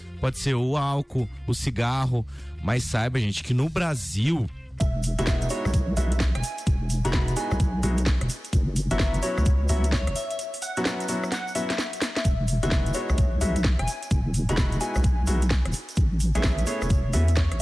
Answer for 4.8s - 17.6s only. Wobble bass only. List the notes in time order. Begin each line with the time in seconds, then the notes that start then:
4.81 E1
5.19 E1
5.65 B1
5.97 B1
6.35 E1
6.67 E1
7.05 E1
7.51 B1
7.83 B1
8.21 E1
8.53 F#1
8.91 F#1
9.38 C#2
9.69 C#2
10.07 F#1
12.25 E1
12.63 E1
13.10 B1
13.41 B1
13.79 E1
14.11 E1
14.49 E1
14.96 B1
15.27 B1
15.65 E1
15.97 A1
16.35 A1
16.82 E1
17.13 E2
17.51 A1